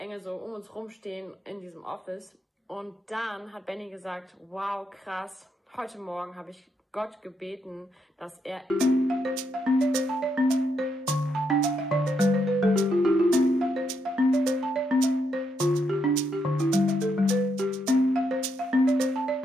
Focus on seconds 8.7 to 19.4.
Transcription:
8.70 balafon G4
8.80 balafon C4 E5, shaker
9.10 balafon F5
9.25 balafon C5
9.37 shaker
9.54 balafon F5
9.66 balafon C4
9.81 balafon D5, shaker
9.94 balafon C5, shaker
10.09 balafon A5
10.22 balafon D5
10.37 balafon C4
10.50 balafon E5, shaker
10.78 balafon C5
11.08 balafon D3, shaker
11.35 balafon A5
11.50 balafon D4 G5
11.63 balafon F5, shaker
11.78 balafon E5
11.91 balafon D3 D5
12.07 balafon C5, shaker
12.19 balafon G3 B4, shaker
12.34 balafon C5
12.47 balafon B4
12.63 balafon G3 A4
12.76 balafon G4, shaker
12.91 balafon F4
13.05 balafon E4 G4
13.19 balafon F4
13.33 balafon C4 E5, shaker
13.61 balafon F5
13.76 balafon C5
13.89 shaker
14.05 balafon F5
14.18 balafon C4
14.33 balafon D5, shaker
14.46 balafon C5, shaker
14.63 balafon A5
14.76 balafon D5
14.91 balafon C4
15.02 balafon E5, shaker
15.33 balafon C5
15.60 balafon D3 F4, shaker
15.76 shaker
15.89 balafon G4
16.04 balafon D4
16.17 shaker
16.32 balafon G4
16.45 balafon D3
16.59 balafon E4, shaker
16.73 balafon G3, shaker
16.88 balafon E5, shaker
17.01 balafon A4, shaker
17.18 balafon G3
17.29 balafon B4, shaker
17.58 balafon G4, shaker
17.73 shaker
17.87 balafon C4 E5, shaker
18.16 balafon F5
18.31 balafon C5
18.44 shaker
18.59 balafon F5
18.73 balafon C4
18.87 balafon D5, shaker
19.00 balafon C5, shaker
19.16 balafon A5
19.28 balafon D5

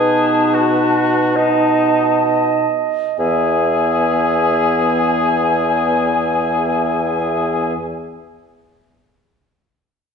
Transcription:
Already playing: bassoon B2, french horn D#4, oboe G#4, clarinet B4, flute A5
0.54 oboe F#4
1.34 french horn D#4, oboe D#4, clarinet D#5, flute A5
3.18 bassoon E2, french horn B3, oboe G#4, clarinet E5, flute G#5

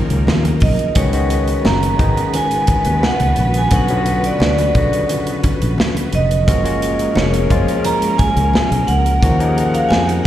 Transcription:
Already playing: string section C#3 D#3 A#3 D#4 A#4, tine electric piano D#3 F3 F#3 A#3 C#4 F4
0.10 fingered electric bass C#2, closed hi-hat
0.27 fingered electric bass D#2, snare, high conga
0.45 closed hi-hat, high conga
0.60 fingered electric bass B1, vibraphone D#5, kick, open hi-hat
0.79 closed hi-hat
0.95 fingered electric bass C#2, string section C#3 G#3 B3 F#4 B4, tine electric piano D#3 G#3 B3 C#4 F#4, vibraphone C#5, kick, closed hi-hat, muted conga
1.13 tine electric piano D#3 G#3 B3 C#4 F#4, closed hi-hat
1.30 closed hi-hat
1.48 closed hi-hat
1.65 fingered electric bass F#1, vibraphone A#5, snare, high conga
1.83 closed hi-hat
1.99 fingered electric bass G#1, tine electric piano D#3 G#3 B3 C#4 D#4, kick, closed hi-hat
2.17 closed hi-hat
2.34 vibraphone G#5, closed hi-hat, muted conga
2.51 closed hi-hat
2.67 muted fingered electric bass stroke, kick, closed hi-hat, muted conga
2.85 fingered electric bass D#2, closed hi-hat
3.03 vibraphone F#5, snare, high conga
3.20 fingered electric bass C#2, closed hi-hat, high conga
3.36 fingered electric bass A#1, closed hi-hat
3.54 vibraphone G#5, closed hi-hat
3.71 fingered electric bass B1, string section B2, tine electric piano D3 F#3 B3 C#4 F#4, kick, closed hi-hat
3.75 vibraphone F#5
3.88 tine electric piano D3 F#3 B3 C#4 F4, closed hi-hat
3.98 tine electric piano F#4
4.06 closed hi-hat
4.24 vibraphone D5, closed hi-hat
4.40 fingered electric bass D2, snare, high conga
4.45 vibraphone D5
4.58 closed hi-hat
4.75 fingered electric bass B1, tine electric piano C#3 D3 F#3 B3 F#4, kick, closed hi-hat
4.93 closed hi-hat
5.09 closed hi-hat, muted conga
5.27 closed hi-hat
5.44 muted fingered electric bass stroke, kick, closed hi-hat, muted conga, low conga
5.62 fingered electric bass A#1, closed hi-hat
5.78 snare, high conga
5.95 closed hi-hat, high conga
6.12 fingered electric bass F1, vibraphone D#5, closed hi-hat
6.31 closed hi-hat
6.47 fingered electric bass F#1, tine electric piano F3 G#3 A#3 C#4 F#4, string section G#3 C#4 G#4 A#4, kick, closed hi-hat
6.63 tine electric piano G#3 A#3 C#4 F4 F#4, closed hi-hat
6.82 closed hi-hat
6.99 closed hi-hat
7.15 fingered electric bass F1, vibraphone C#5, snare, high conga
7.34 closed hi-hat
7.49 fingered electric bass F#1, tine electric piano F3 G#3 A#3 C#4 F4, kick, closed hi-hat
7.68 closed hi-hat
7.85 vibraphone A#5, closed hi-hat, muted conga
8.02 closed hi-hat
8.18 vibraphone G#5, muted fingered electric bass stroke, kick, closed hi-hat, muted conga
8.37 fingered electric bass C#2, closed hi-hat
8.54 snare, high conga
8.71 fingered electric bass B1, closed hi-hat, high conga
8.87 fingered electric bass C#2, vibraphone F#5, closed hi-hat
9.06 closed hi-hat
9.21 fingered electric bass D#2, string section D#3 D#4 F#5, tine electric piano F3 A#3 C#4 D#4 F#4, kick, closed hi-hat, muted conga
9.39 tine electric piano F3 A#3 C#4 D#4 G4, closed hi-hat
9.47 tine electric piano G#4
9.58 closed hi-hat
9.74 vibraphone F5, closed hi-hat
9.89 fingered electric bass F2, vibraphone G#5, snare, high conga
10.09 closed hi-hat
10.24 vibraphone F#5

